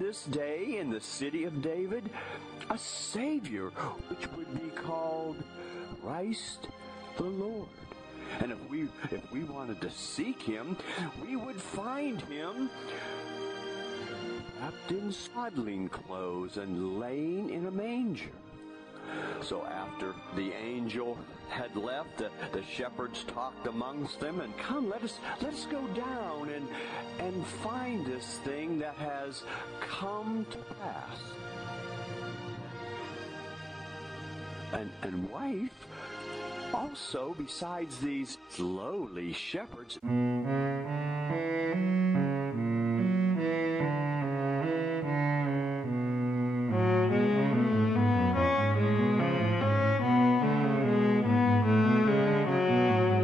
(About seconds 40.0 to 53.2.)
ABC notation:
X:1
M:4/4
L:1/16
Q:1/4=72
K:Bm
V:1 name="Viola"
z16 | z16 | F,2 ^G,2 A,2 B,2 C2 G,2 ^E,2 C2 | B,2 A,2 ^G,2 B,2 A,2 G,2 F,4 |]
V:2 name="Cello" clef=bass
B,,2 C,2 D,2 E,2 F,2 C,2 ^A,,2 F,2 | E,2 D,2 C,2 E,2 D,2 C,2 B,,4 | A,,2 B,, C, B,, A,, ^G,, F,, ^E,, G,, A,, B,, C, A,, G,, A,, | B,,2 D, C, B,,2 A,, ^G,, A,, B,, C, D, C, B,, A,, G,, |]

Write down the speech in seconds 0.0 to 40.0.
this day in the city of David a Savior, which would be called Christ the Lord. And if we if we wanted to seek him, we would find him wrapped in swaddling clothes and laying in a manger. So after the angel had left, the, the shepherds talked amongst them and come, let us let us go down and and find this thing that has come to pass. And and wife, also, besides these lowly shepherds,